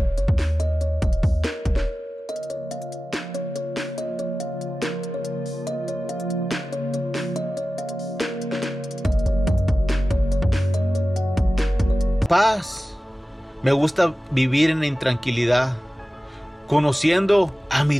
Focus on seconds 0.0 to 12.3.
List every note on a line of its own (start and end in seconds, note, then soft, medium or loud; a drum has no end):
0.00 0.19 D#1 loud
0.00 0.16 C#5 medium
0.18 0.28 F#1 loud
0.18 0.57 C#5 medium
0.18 closed hi-hat medium
0.28 0.99 D#2 loud
0.28 kick medium
0.39 snare loud
0.39 open hi-hat medium
0.60 0.79 D#5 loud
0.60 closed hi-hat loud
0.81 1.01 C#5 medium
0.81 closed hi-hat medium
1.02 1.22 D#1 loud
1.02 1.42 D#5 medium
1.02 kick loud
1.02 closed hi-hat medium
1.13 closed hi-hat medium
1.23 1.43 D#2 loud
1.23 kick loud
1.23 open hi-hat soft
1.44 1.74 A#4 medium
1.44 snare loud
1.44 closed hi-hat medium
1.65 1.86 D#1 loud
1.65 kick medium
1.65 closed hi-hat medium
1.76 2.26 C#5 medium
1.76 snare medium
2.29 12.26 C#3 medium
2.29 9.01 F3 medium
2.29 12.26 A#3 medium
2.29 9.01 F4 medium
2.29 2.48 D#5 loud
2.29 closed hi-hat medium
2.36 closed hi-hat medium
2.43 closed hi-hat soft
2.50 2.69 C#5 medium
2.50 closed hi-hat medium
2.71 3.11 F5 medium
2.71 closed hi-hat medium
2.82 closed hi-hat medium
2.92 closed hi-hat medium
3.13 snare loud
3.13 closed hi-hat medium
3.34 3.54 C#5 medium
3.34 closed hi-hat medium
3.56 3.95 C#5 medium
3.56 closed hi-hat medium
3.77 snare medium
3.77 open hi-hat medium
3.98 4.17 D#5 loud
3.98 closed hi-hat loud
4.19 4.39 C#5 medium
4.19 closed hi-hat medium
4.40 4.80 F5 medium
4.40 closed hi-hat medium
4.61 closed hi-hat medium
4.82 5.12 A#4 medium
4.82 snare loud
4.82 closed hi-hat medium
5.03 closed hi-hat medium
5.14 5.64 C#5 medium
5.25 closed hi-hat medium
5.46 open hi-hat medium
5.67 5.86 D#5 loud
5.67 closed hi-hat loud
5.88 6.08 C#5 medium
5.88 closed hi-hat medium
6.09 6.49 F5 medium
6.09 closed hi-hat medium
6.20 closed hi-hat medium
6.30 closed hi-hat medium
6.51 snare loud
6.51 closed hi-hat medium
6.72 6.92 C#5 medium
6.72 closed hi-hat medium
6.94 7.33 C#5 medium
6.94 closed hi-hat medium
7.15 snare loud
7.15 open hi-hat medium
7.36 7.55 D#5 loud
7.36 closed hi-hat loud
7.57 7.77 C#5 medium
7.57 closed hi-hat medium
7.78 8.18 F5 medium
7.78 closed hi-hat medium
7.89 closed hi-hat medium
7.99 open hi-hat soft
8.20 8.50 A#4 medium
8.20 snare loud
8.20 closed hi-hat medium
8.42 closed hi-hat medium
8.52 9.02 C#5 medium
8.52 snare medium
8.63 snare medium
8.63 closed hi-hat medium
8.84 closed hi-hat medium
8.91 closed hi-hat medium
8.98 closed hi-hat medium
9.05 9.25 F#1 loud
9.05 12.26 F#3 medium
9.05 12.26 F#4 medium
9.05 9.24 D#5 loud
9.05 kick loud
9.05 closed hi-hat medium
9.12 closed hi-hat medium
9.19 closed hi-hat soft
9.26 9.46 F#1 loud
9.26 9.46 C#5 medium
9.26 closed hi-hat medium
9.47 9.67 F#2 loud
9.47 9.87 D#5 medium
9.47 kick loud
9.47 closed hi-hat medium
9.58 closed hi-hat medium
9.68 10.09 F#1 loud
9.68 kick loud
9.68 closed hi-hat medium
9.89 snare loud
9.89 closed hi-hat medium
10.10 10.41 F#1 loud
10.10 10.30 C#5 medium
10.10 kick medium
10.10 closed hi-hat medium
10.32 10.71 C#5 medium
10.32 closed hi-hat medium
10.42 11.34 F#2 loud
10.42 kick medium
10.53 snare medium
10.53 open hi-hat medium
10.74 10.94 D#5 loud
10.74 closed hi-hat medium
10.95 11.14 C#5 medium
10.95 closed hi-hat medium
11.16 11.56 F#5 medium
11.16 closed hi-hat medium
11.37 11.78 F#1 loud
11.37 kick loud
11.37 closed hi-hat medium
11.58 11.88 A#4 medium
11.58 snare loud
11.58 closed hi-hat medium
11.79 12.02 F#1 loud
11.79 kick medium
11.79 closed hi-hat medium
11.90 12.26 C#5 medium
12.01 12.21 F1 loud
12.01 closed hi-hat medium
12.22 12.26 F#1 loud
12.22 kick loud
12.22 open hi-hat medium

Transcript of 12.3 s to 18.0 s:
paz, me gusta vivir en intranquilidad, conociendo a mi